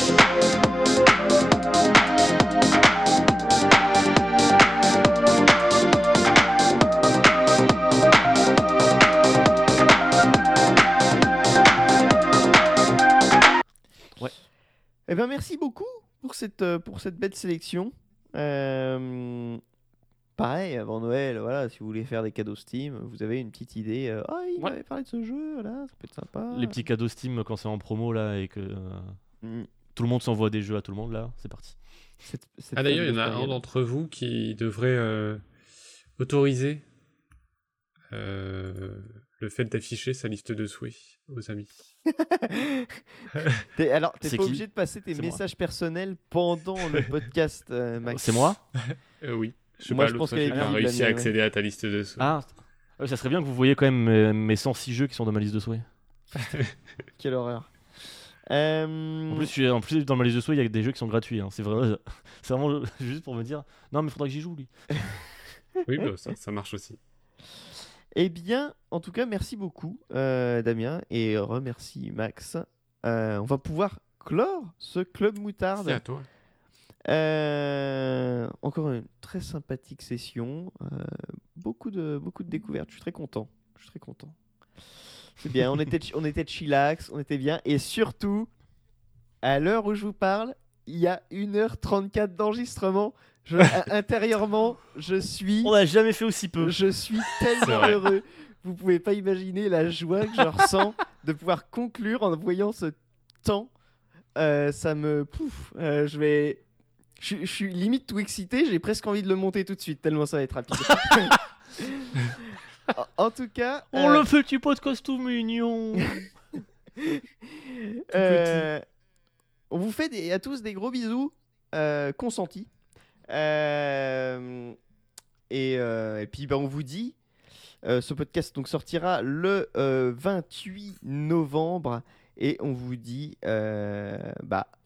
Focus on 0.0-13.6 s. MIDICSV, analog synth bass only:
0, 0, Header, 1, 2, 480
1, 0, Start_track
1, 0, Key_signature, -3, "minor"
1, 0, Tempo, 441176
1, 1652, Time_signature, 4, 2, 24, 8
1, 14814, End_track
2, 0, Start_track
2, 0, Title_t, "Analog synth bass"
2, 0, Program_c, 0, 38
2, 91, Note_on_c, 0, 29, 79
2, 181, Note_off_c, 0, 29, 0
2, 450, Note_on_c, 0, 29, 97
2, 541, Note_off_c, 0, 29, 0
2, 571, Note_on_c, 0, 29, 78
2, 661, Note_off_c, 0, 29, 0
2, 931, Note_on_c, 0, 29, 94
2, 1021, Note_off_c, 0, 29, 0
2, 1051, Note_on_c, 0, 29, 82
2, 1141, Note_off_c, 0, 29, 0
2, 1411, Note_on_c, 0, 29, 91
2, 1501, Note_off_c, 0, 29, 0
2, 1530, Note_on_c, 0, 29, 79
2, 1621, Note_off_c, 0, 29, 0
2, 1891, Note_on_c, 0, 29, 93
2, 1981, Note_off_c, 0, 29, 0
2, 2011, Note_on_c, 0, 29, 81
2, 2101, Note_off_c, 0, 29, 0
2, 2370, Note_on_c, 0, 29, 94
2, 2461, Note_off_c, 0, 29, 0
2, 2491, Note_on_c, 0, 29, 84
2, 2581, Note_off_c, 0, 29, 0
2, 2852, Note_on_c, 0, 29, 95
2, 2941, Note_off_c, 0, 29, 0
2, 2971, Note_on_c, 0, 29, 84
2, 3061, Note_off_c, 0, 29, 0
2, 3330, Note_on_c, 0, 29, 93
2, 3421, Note_off_c, 0, 29, 0
2, 3450, Note_on_c, 0, 29, 77
2, 3541, Note_off_c, 0, 29, 0
2, 3811, Note_on_c, 0, 31, 93
2, 3901, Note_off_c, 0, 31, 0
2, 3931, Note_on_c, 0, 31, 82
2, 4021, Note_off_c, 0, 31, 0
2, 4291, Note_on_c, 0, 31, 97
2, 4381, Note_off_c, 0, 31, 0
2, 4412, Note_on_c, 0, 31, 81
2, 4501, Note_off_c, 0, 31, 0
2, 4771, Note_on_c, 0, 31, 95
2, 4861, Note_off_c, 0, 31, 0
2, 4893, Note_on_c, 0, 31, 83
2, 4982, Note_off_c, 0, 31, 0
2, 5252, Note_on_c, 0, 31, 92
2, 5342, Note_off_c, 0, 31, 0
2, 5373, Note_on_c, 0, 31, 77
2, 5462, Note_off_c, 0, 31, 0
2, 5732, Note_on_c, 0, 31, 93
2, 5821, Note_off_c, 0, 31, 0
2, 5851, Note_on_c, 0, 31, 81
2, 5941, Note_off_c, 0, 31, 0
2, 6212, Note_on_c, 0, 31, 92
2, 6301, Note_off_c, 0, 31, 0
2, 6331, Note_on_c, 0, 31, 80
2, 6421, Note_off_c, 0, 31, 0
2, 6691, Note_on_c, 0, 31, 99
2, 6781, Note_off_c, 0, 31, 0
2, 6811, Note_on_c, 0, 31, 82
2, 6901, Note_off_c, 0, 31, 0
2, 7171, Note_on_c, 0, 31, 92
2, 7261, Note_off_c, 0, 31, 0
2, 7291, Note_on_c, 0, 31, 80
2, 7381, Note_off_c, 0, 31, 0
2, 7651, Note_on_c, 0, 36, 95
2, 7741, Note_off_c, 0, 36, 0
2, 7770, Note_on_c, 0, 36, 78
2, 7861, Note_off_c, 0, 36, 0
2, 8131, Note_on_c, 0, 36, 92
2, 8221, Note_off_c, 0, 36, 0
2, 8251, Note_on_c, 0, 36, 84
2, 8341, Note_off_c, 0, 36, 0
2, 8610, Note_on_c, 0, 36, 96
2, 8701, Note_off_c, 0, 36, 0
2, 8730, Note_on_c, 0, 36, 83
2, 8820, Note_off_c, 0, 36, 0
2, 9089, Note_on_c, 0, 36, 92
2, 9180, Note_off_c, 0, 36, 0
2, 9210, Note_on_c, 0, 36, 81
2, 9301, Note_off_c, 0, 36, 0
2, 9570, Note_on_c, 0, 36, 98
2, 9661, Note_off_c, 0, 36, 0
2, 9690, Note_on_c, 0, 36, 80
2, 9781, Note_off_c, 0, 36, 0
2, 10050, Note_on_c, 0, 36, 96
2, 10141, Note_off_c, 0, 36, 0
2, 10170, Note_on_c, 0, 36, 84
2, 10261, Note_off_c, 0, 36, 0
2, 10530, Note_on_c, 0, 36, 96
2, 10621, Note_off_c, 0, 36, 0
2, 10650, Note_on_c, 0, 36, 83
2, 10740, Note_off_c, 0, 36, 0
2, 11010, Note_on_c, 0, 36, 96
2, 11101, Note_off_c, 0, 36, 0
2, 11130, Note_on_c, 0, 36, 80
2, 11221, Note_off_c, 0, 36, 0
2, 11490, Note_on_c, 0, 36, 96
2, 11581, Note_off_c, 0, 36, 0
2, 11610, Note_on_c, 0, 36, 83
2, 11701, Note_off_c, 0, 36, 0
2, 11970, Note_on_c, 0, 36, 97
2, 12061, Note_off_c, 0, 36, 0
2, 12090, Note_on_c, 0, 36, 80
2, 12181, Note_off_c, 0, 36, 0
2, 12450, Note_on_c, 0, 36, 93
2, 12541, Note_off_c, 0, 36, 0
2, 12571, Note_on_c, 0, 36, 86
2, 12661, Note_off_c, 0, 36, 0
2, 12931, Note_on_c, 0, 36, 93
2, 13021, Note_off_c, 0, 36, 0
2, 13051, Note_on_c, 0, 36, 80
2, 13141, Note_off_c, 0, 36, 0
2, 13411, Note_on_c, 0, 36, 97
2, 13501, Note_off_c, 0, 36, 0
2, 13532, Note_on_c, 0, 36, 83
2, 13621, Note_off_c, 0, 36, 0
2, 13891, Note_on_c, 0, 36, 97
2, 13981, Note_off_c, 0, 36, 0
2, 14010, Note_on_c, 0, 36, 84
2, 14101, Note_off_c, 0, 36, 0
2, 14372, Note_on_c, 0, 36, 93
2, 14461, Note_off_c, 0, 36, 0
2, 14491, Note_on_c, 0, 36, 83
2, 14581, Note_off_c, 0, 36, 0
2, 14814, End_track
0, 0, End_of_file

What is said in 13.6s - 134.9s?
Ouais. Eh ben merci beaucoup pour cette, euh, pour cette belle sélection. Euh, pareil, avant Noël, voilà, si vous voulez faire des cadeaux Steam, vous avez une petite idée. Ah, il Ouais. m'avait parlé de ce jeu, voilà, ça peut être sympa. Les petits cadeaux Steam quand c'est en promo là et que euh, Mm. tout le monde s'envoie des jeux à tout le monde là, c'est parti. Cette- cette Ah d'ailleurs, il y en a un d'entre vous qui devrait euh, autoriser euh, le fait d'afficher sa liste de souhaits aux amis. Alors, t'es C'est pas obligé de passer tes moi. messages personnels pendant le podcast, euh, Max. C'est moi Euh, oui. Je sais Moi, pas, je pense qu'elle visible, réussi à accéder à ta liste de souhaits. Ah, ça serait bien que vous voyez quand même mes, mes 106 jeux qui sont dans ma liste de souhaits. Quelle horreur. Euh, En plus, je suis- en plus, dans ma liste de souhaits, il y a des jeux qui sont gratuits. hein. C'est vrai, c'est vraiment juste pour me dire non, mais faudra que j'y joue lui. Oui, bah, ça, ça marche aussi. Eh bien, en tout cas, merci beaucoup, euh, Damien, et remercie Max. Euh, on va pouvoir clore ce club moutarde. C'est à toi. Euh, encore une très sympathique session. beaucoup, de, beaucoup de découvertes. Je suis très content. Je suis très content. C'est bien. On était, on était chillax, on était bien. Et surtout, à l'heure où je vous parle, il y a 1h34 d'enregistrement. Je- à- intérieurement, je suis. On n'a jamais fait aussi peu. Je suis tellement heureux. Vous pouvez pas imaginer la joie que je ressens de pouvoir conclure en voyant ce temps. Euh, ça me pouf. euh, je vais. Je, suis- je suis limite tout excité. J'ai presque envie de le monter tout de suite tellement ça va être rapide. en, en tout cas. On euh, le fait, tu podcast tout mignon. euh, on vous fait des- à tous des gros bisous euh, consentis. Euh, et, euh, et puis bah, on vous dit, euh, ce podcast donc sortira le euh, 28 novembre et on vous dit bah